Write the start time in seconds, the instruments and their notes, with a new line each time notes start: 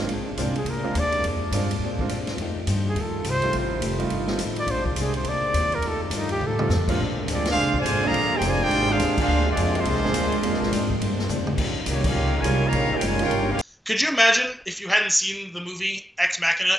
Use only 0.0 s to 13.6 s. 0.07 upright bass A#1, steel-string acoustic guitar A#2, trombone section C3 G#3 A#3 D4, ride
0.11 steel-string acoustic guitar G#3 C4 D4
0.37 upright bass C2, steel-string acoustic guitar A#2 G#3 C4 D4, grand piano G#3 A#3 C4 D4 F4, hi-hat pedal, ride
0.56 trumpet G#4, ride
0.65 upright bass D2, steel-string acoustic guitar A#2 G#3 C4, ride
0.69 steel-string acoustic guitar D4, trumpet A#4
0.84 grand piano G#3 A#3 C4 D4 F4
0.95 upright bass D#2, steel-string acoustic guitar A#2 G#3 C4 D4, hi-hat pedal, ride
0.99 trumpet D5
1.12 ride
1.24 upright bass F2, steel-string acoustic guitar A#2 G#3 C4 D4, ride
1.51 upright bass G2, steel-string acoustic guitar A#2 G#3 C4 D4, grand piano G#3 A#3 C4 D4 F4, hi-hat pedal, ride
1.71 ride
1.79 upright bass G#2, steel-string acoustic guitar A#2
1.84 steel-string acoustic guitar G#3 C4 D4
1.99 grand piano G#3 A#3 C4 D4 F4, kick
2.09 upright bass A#2, steel-string acoustic guitar A#2 G#3 C4 D4, hi-hat pedal, ride
2.27 snare, ride
2.37 upright bass F2, trombone section D#3 G3 A3 F4, steel-string acoustic guitar F3 A3, ride
2.42 steel-string acoustic guitar D#4 G4
2.67 upright bass G2, steel-string acoustic guitar F3 A3 D#4 G4, hi-hat pedal, ride
2.89 trumpet G#4
2.95 upright bass D#2, steel-string acoustic guitar F3 A3 D#4 G4, ride
3.01 trumpet A4
3.13 muted upright bass stroke
3.24 upright bass C2, steel-string acoustic guitar F3 A3 D#4 G4, hi-hat pedal, ride
3.30 trumpet C5
3.42 grand piano G3 A3 C4 D#4 F4, ride
3.53 upright bass A1, steel-string acoustic guitar F3 A3 D#4, ride
3.57 steel-string acoustic guitar G4
3.80 upright bass F1, steel-string acoustic guitar F3 A3 D#4 G4, hi-hat pedal, ride
3.99 grand piano G3 A3 C4 D#4 F4, ride
4.10 upright bass G1, steel-string acoustic guitar F3 A3 D#4, ride
4.14 steel-string acoustic guitar G4
4.28 grand piano G3 A3 C4 D#4 F4, snare
4.38 upright bass A1, steel-string acoustic guitar F3 A3 D#4, hi-hat pedal, ride
4.42 steel-string acoustic guitar G4
4.56 trumpet D5, ride
4.67 upright bass A#1, steel-string acoustic guitar A#2 G#3 C4, trombone section C3 G#3 A#3 D4, ride
4.71 steel-string acoustic guitar D4, trumpet C5
4.86 trumpet F4, kick
4.96 upright bass C2, steel-string acoustic guitar A#2 G#3 C4 D4, hi-hat pedal, ride
5.00 trumpet G#4
5.14 trumpet C5, ride
5.24 upright bass D2, steel-string acoustic guitar A#2 G#3 C4 D4, ride
5.29 trumpet D5
5.53 upright bass D#2, steel-string acoustic guitar A#2 G#3 C4 D4, hi-hat pedal, ride
5.72 trumpet A#4, ride
5.82 upright bass F2, trombone section D#3 G3 A3 F4, steel-string acoustic guitar F3 A3, ride
5.86 steel-string acoustic guitar D#4 G4, trumpet A4
6.04 trumpet C4
6.10 upright bass G2, steel-string acoustic guitar F3 A3 D#4, hi-hat pedal, ride
6.15 trumpet D#4, steel-string acoustic guitar G4
6.29 trumpet G4, ride
6.41 upright bass A2, steel-string acoustic guitar F3 A3 D#4 G4, mid tom
6.47 trumpet A4
6.59 grand piano G3 A3 C4 D#4 F4, mid tom
6.69 upright bass F2, steel-string acoustic guitar F3 A3 D#4 G4, snare, hi-hat pedal
6.88 grand piano G#3 A#3 C4 D4 F4, kick, crash
6.98 upright bass A#1, steel-string acoustic guitar A#2 G#3 C4 D4, trombone section C3 G#3 A#3 D4
7.27 upright bass D2, steel-string acoustic guitar A#2 G#3 C4 D4, trombone section F3 G#3 D4, hi-hat pedal, ride
7.31 trumpet section C4 F4 G#4 D5
7.45 trombone section G#3 D4 F4, snare, ride
7.50 trumpet section D4 G#4 C5 F5
7.56 upright bass C2, steel-string acoustic guitar A#2 G#3 C4 D4
7.74 trombone section D3 F3 G#3, kick
7.78 trumpet section F4 C5 D5 G#5
7.84 upright bass G#1, steel-string acoustic guitar A#2 G#3 C4 D4, hi-hat pedal, ride
8.03 trombone section D3 F3 A#3, grand piano G#3 A#3 C4 D4 F4, trumpet section G#4 D5 F5 A#5
8.12 upright bass A#1, steel-string acoustic guitar A#2 G#3 C4 D4, ride
8.34 trumpet section D#4 G#4 C5 G5, trombone section G4
8.41 upright bass F1, steel-string acoustic guitar A#2 G#3 C4 D4, trombone section D3 F3 G#3, hi-hat pedal, ride
8.46 trumpet section F4 C5 D5 G#5
8.60 trombone section G#3 D4 G4, trumpet section F4 C5 D5 G5
8.70 upright bass G#1, steel-string acoustic guitar A#2 G#3 C4 D4, ride
8.89 trombone section G#3 D4 F4, trumpet section D4 G#4 C5 F5
9.00 upright bass D#2, steel-string acoustic guitar A#2 G#3 C4 D4, snare, hi-hat pedal, ride
9.17 trombone section G#3 D4 F4, trumpet section D4 G#4 C5 F5, muted upright bass stroke, kick, crash
9.28 upright bass D2, steel-string acoustic guitar A#2 G#3 C4
9.32 steel-string acoustic guitar D4
9.46 trombone section F3 G#3 D4, trumpet section C4 F4
9.50 trumpet section G#4 D5
9.57 upright bass F2, steel-string acoustic guitar A#2 G#3 C4 D4, hi-hat pedal, ride
9.74 trombone section F3 G#3 C4, grand piano G#3 A#3 C4 D4 F4, ride
9.79 trumpet section G#3 D4 F4 C5
9.85 upright bass C2, steel-string acoustic guitar A#2 G#3 C4 D4, ride
9.96 upright bass A#1, snare
10.04 upright bass G#1, grand piano G#3 A#3 C4 D4 G#4, snare
10.14 upright bass D2, steel-string acoustic guitar A#2, hi-hat pedal, ride
10.18 steel-string acoustic guitar G#3 C4 D4
10.32 ride
10.42 upright bass F2, steel-string acoustic guitar A#2 G#3 C4, grand piano G#3 A#3 C4 D4 F4, ride
10.47 steel-string acoustic guitar D4
10.52 upright bass D2, snare
10.62 upright bass A#1, snare
10.71 upright bass G#2, steel-string acoustic guitar A#2 G#3 C4 D4, hi-hat pedal, ride
10.90 kick
11.00 upright bass G2, steel-string acoustic guitar A#2 G#3 C4 D4, ride
11.19 snare
11.29 upright bass F2, steel-string acoustic guitar A#2 G#3 C4 D4, hi-hat pedal, mid tom
11.47 mid tom
11.56 upright bass D#2, trombone section C#3 F3 G3 D#4, steel-string acoustic guitar D#3 G3 C#4 F4, kick, crash
11.75 muted upright bass stroke
11.86 upright bass C2, steel-string acoustic guitar D#3 G3 C#4 F4, trombone section G3 A#3 C#4, hi-hat pedal, ride
11.90 trumpet section A#3 F4 G4 C#5
12.04 trombone section A#3 C#4 F4, trumpet section C#4 G4 A#4 F5, kick, crash
12.15 upright bass C#2, steel-string acoustic guitar D#3 G3 C#4 F4
12.34 trombone section A#2 C#3 G#3, trumpet section F4 A#4 C#5 G#5
12.42 upright bass C2, steel-string acoustic guitar D#3 G3 C#4 F4, grand piano G3 A#3 C#4 D#4, hi-hat pedal, ride
12.47 grand piano F4
12.62 trombone section C#3 G3 A#3
12.66 trumpet section G4 C#5 F5 A#5
12.72 upright bass A#1, steel-string acoustic guitar D#3 G3 C#4 F4, ride
12.91 trombone section A#3 C#4 G4, muted upright bass stroke
12.95 trumpet section F4 A#4 C#5 G5
13.01 upright bass F#1, steel-string acoustic guitar D#3 G3 C#4 F4, trombone section G#3, hi-hat pedal, ride
13.06 trumpet section F4 A#4 C#5 G#5
13.19 grand piano G3 A#3 C#4 D#4 F4, trombone section A#3, trumpet section F4 A#4 C#5 G5, ride
13.23 trombone section C#4 G4
13.30 upright bass G1, steel-string acoustic guitar D#3 G3 C#4, ride
13.34 steel-string acoustic guitar F4
13.51 trombone section A#3 C#4 F4, trumpet section C#4 G4 A#4 F5
13.58 upright bass G#1